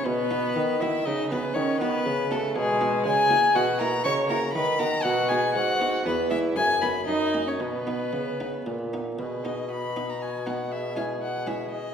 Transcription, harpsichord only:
0.06 B2
0.31 B3 D#4 F#4
0.56 D#3
0.82 B3 D#4 F#4
1.07 C#3
1.32 B3 D#4 F#4
1.56 D#3
1.81 B3 D#4 F#4
2.06 C#3
2.31 B3 D#4 F#4
2.56 B2
2.81 B3 D#4 F#4
3.06 C#3
3.30 A#3 E4 F#4
3.56 B2
3.80 A#3 E4 F#4
4.05 C#3
4.30 A#3 E4 F#4
4.55 D#3
4.79 B3 D#4 F#4
5.05 B2
5.31 B3 D#4 F#4
5.55 G#2
5.81 B3 D#4 F#4
6.06 E2
6.31 G#3 B3 E4
6.56 F#2
6.83 B3 D#4
7.08 F#2
7.34 A#3 C#4
7.60 B2
7.87 B3 D#4
8.13 C#3
8.40 B3 D#4
8.66 A#2
8.93 B3 D#4
9.19 B2
9.45 B3 D#4
9.96 B3 D#4
10.47 B3 D#4
10.96 G#3 C#4 E4
11.47 G#3 C#4 E4

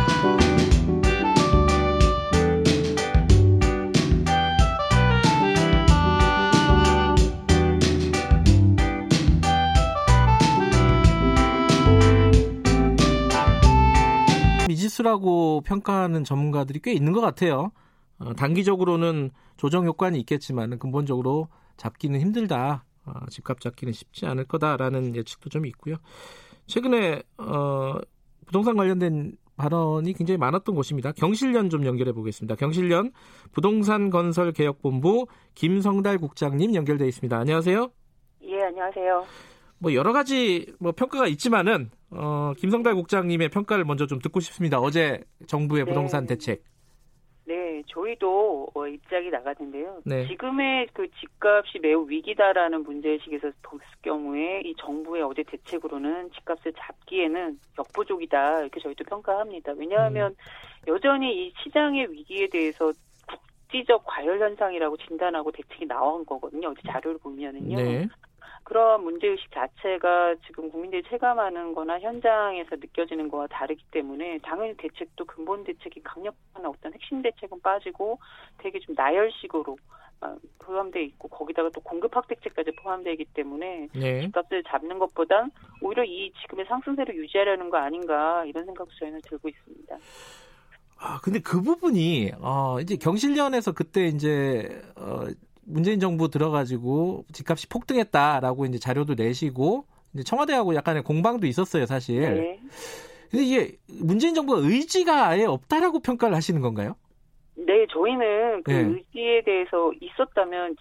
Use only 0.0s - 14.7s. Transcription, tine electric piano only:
0.23 G3 D4 F#4
0.87 G3 D4 F#4
1.19 G3 D4 E4
1.34 G3 D4 F#4
1.52 G3 D4 F#4
2.31 G3 D4 A4
3.28 G3 D4 F#4
5.40 G3 D4 G4
6.04 G3 D4 F#4
6.37 G3 D4 G4
6.51 G3 D4 E4
6.68 G3 D4 F#4
7.48 G3 D4 F#4
8.45 G3 D4 E4
10.56 G3 D4 F#4
11.20 B3 C4 G4
11.52 B3 C4 G4
11.68 B3 C4 G4
11.85 B3 C4 A4
12.65 B3 C4 G4
13.62 B3 C4 G4

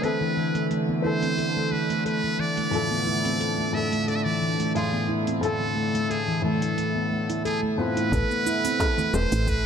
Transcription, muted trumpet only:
0.04 B4
1.05 C5
1.72 B4
2.06 B4
2.40 D5
3.74 E5
4.08 D5
4.16 E5
4.24 D5
4.76 G#4
5.43 A4
6.10 G#4
6.44 A4
7.46 G#4
7.79 B4
9.15 C5
9.49 B4

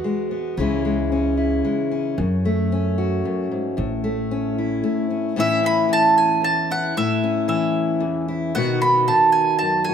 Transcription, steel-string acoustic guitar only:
Already playing: E2 B3 F#4
0.04 G#3
0.31 B3
0.58 C#3 E3 G#3 C#4 E4
0.85 G#3
1.12 C#4
1.37 E4
1.65 G#3
1.91 C#4
2.18 F#2
2.45 A3
2.72 C#4
2.98 F#4
3.25 F#2
3.51 G#2
3.77 A2
4.04 A3
4.31 C#4
4.58 E4
4.84 A3
5.10 C#4
5.36 A2 E3 B3 C#4 E4
5.63 C#4
5.89 E3
6.42 E2
6.70 E4
6.97 A2 E4
7.24 C#4
7.48 E3
8.00 E2
8.28 E4
8.55 B2 D#3 B3 D#4 F#4
8.82 D#4
9.08 D#3
9.61 F#2
9.89 F#4

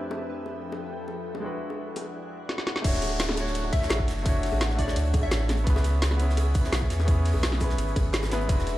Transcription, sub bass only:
2.84 D1
3.90 A1
4.08 F#1
4.52 A1
4.96 D2
5.14 A1
5.67 C#2
6.72 B1
6.90 E2
7.34 B1
7.79 G#1
7.96 G#1
8.49 E1

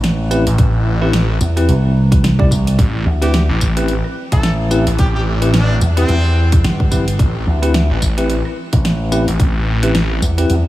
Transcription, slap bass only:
Already playing: A1
1.41 E2
1.69 C2
2.51 C2
3.06 D2
4.32 A1
5.82 E2
6.09 E2
6.64 G1
7.47 D2
8.73 A1
10.22 E2
10.50 E2

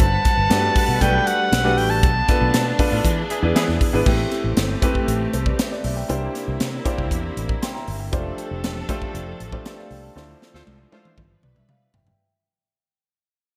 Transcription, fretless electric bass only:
0.00 G1
0.37 G1
0.50 G2
0.88 B2
1.01 B1
1.52 B1
1.78 A1
2.03 B1
2.41 B1
2.54 B2
2.92 A2
3.05 E3
3.43 E2
3.55 E3
3.68 E2
3.93 G#1
4.06 A1
4.44 A1
4.57 G1
5.08 A1
5.34 C2
5.84 B1
6.09 C2
6.48 C2
6.61 C3
6.98 C2
7.11 E2
7.37 A1
7.88 G1
8.13 F1
8.51 F1
8.64 E1
9.15 F1
9.40 A1
9.91 C2
10.16 D2
10.54 D2
10.67 C2
11.18 G1
11.43 B1
11.94 F1

